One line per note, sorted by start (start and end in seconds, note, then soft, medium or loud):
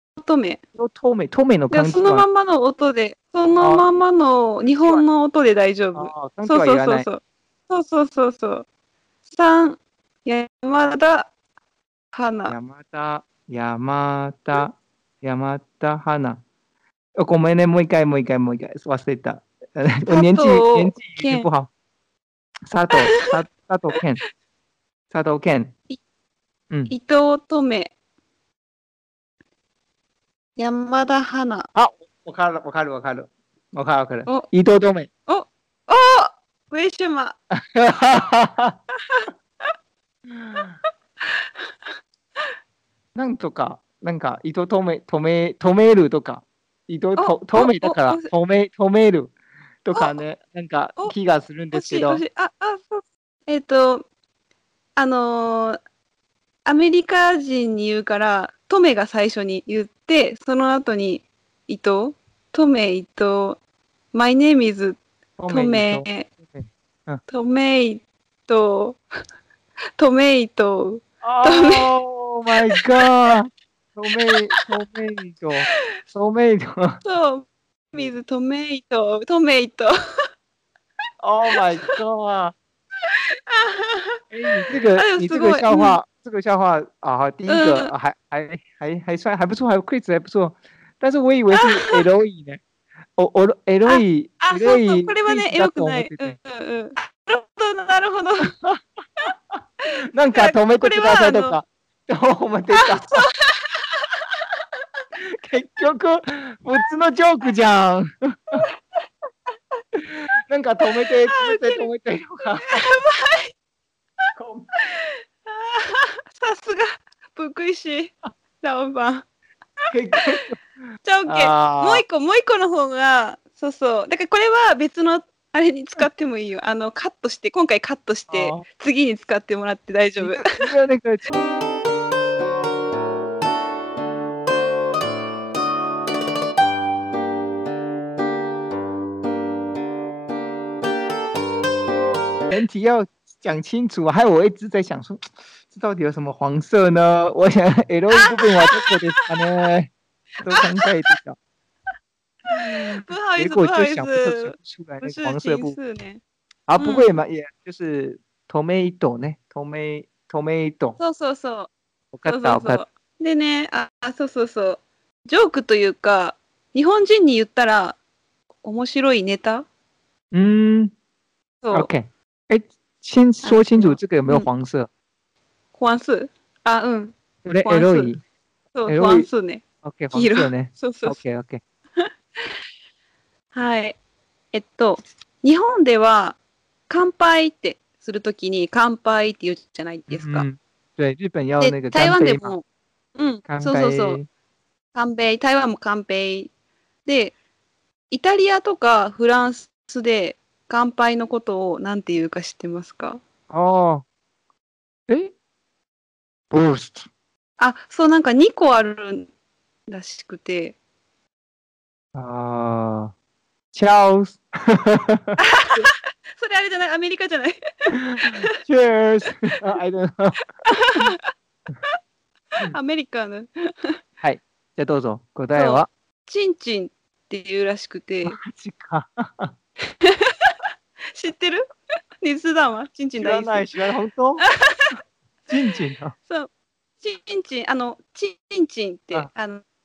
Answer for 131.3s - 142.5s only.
131.33 131.76 C4 soft
131.33 131.76 D4 soft
131.33 131.76 D#4 soft
131.33 131.60 G4 medium
131.61 131.84 A4 medium
131.85 132.89 D3 medium
131.85 132.11 A#4 medium
132.12 132.61 C5 medium
132.39 133.23 F#3 soft
132.39 133.24 D4 soft
132.39 133.24 F#4 soft
132.64 133.39 A#4 medium
132.92 133.94 A2 medium
133.42 134.29 A3 soft
133.42 134.29 D4 soft
133.42 134.29 F#4 medium
133.42 134.44 A4 medium
133.97 134.99 D3 medium
134.47 135.34 A3 soft
134.47 135.34 D4 soft
134.47 135.34 F#4 medium
134.47 134.93 C5 medium
134.94 135.01 D#5 medium
135.01 136.05 A2 medium
135.01 135.50 D5 medium
135.55 136.40 D3 soft
135.55 136.07 A3 soft
135.55 136.07 F#4 medium
135.55 136.07 D#5 medium
136.07 136.50 A3 soft
136.07 136.50 D4 soft
136.07 136.50 F#4 soft
136.07 136.13 D5 medium
136.14 136.20 D5 medium
136.21 136.26 D5 medium
136.28 136.34 D5 medium
136.35 136.41 D5 medium
136.42 136.50 D5 medium
136.57 137.62 G2 medium
136.57 140.23 G5 medium
137.13 137.97 A#3 soft
137.13 137.97 D4 soft
137.13 137.98 G4 soft
137.66 138.68 D3 medium
138.18 139.02 A#3 soft
138.18 139.02 D4 soft
138.18 139.03 G4 medium
138.71 139.73 G2 medium
139.23 140.08 A#3 soft
139.23 140.08 D4 soft
139.23 140.08 G4 soft
139.75 140.78 D3 medium
140.29 140.81 A#3 soft
140.29 140.81 D4 soft
140.29 140.81 G4 soft
140.82 141.24 A#3 soft
140.82 141.24 D4 soft
140.82 141.24 G4 soft
140.82 141.07 G4 medium
141.10 141.35 A4 medium
141.34 142.36 G2 medium
141.34 141.59 A#4 medium
141.64 142.11 C5 medium
141.87 142.51 A#3 soft
141.87 142.51 D4 soft
141.87 142.51 G4 soft
142.14 142.51 A#4 medium
142.40 142.51 D3 medium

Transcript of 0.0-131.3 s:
とめ。透明透明ので漢字はそのまんまの音で、そのまんまの日本の音で大丈夫。そ。そうそうそう。そうそうそうそう。三、山田花。山田山田山田花。哦ごめんね、もう一回もう一回もう一回忘れた。我年纪年纪不好。佐藤佐佐藤健佐藤健。うん。伊藤とめ。山田花。わかるわかるわかる。わかるわかるお。伊藤透明。お上島。なんとか、なんか、糸止め、止め、止めるとか、糸とお止めだから、お止め、止めるとかね、なんかお気がするんで惜すけど。あ、あ、そう。えっ、と、あのーアメリカ人に言うから、トメが最初に言って、その後に伊藤トメ伊藤 My name is トメうん。トメイトトメイト Oh my god! トメ、トメイト、トメイト。そう、水トメイト、トメイト。Oh my god! 哎，你 这个你这个笑话，这个笑话啊，第一个还还还还算还不错，还有 quiz 还不错，但是我以为是 L E 呢，哦哦 L E あ、そうそう、E これはね、よくない。うんうんうん。なるほど、なるほど。なんか止めてくださいとこか、止めてた。結局、普通のジョークじゃん。なんか止めて、止めて、止めてとか。ごめんさすが、福井市、ラオバン。じゃあ、オッもう一個、もう一個の方が、そうそう。だからこれは別の、あれに使ってもいいよ。あの、カットして、今回カットして、哦次に使ってもらって大丈夫。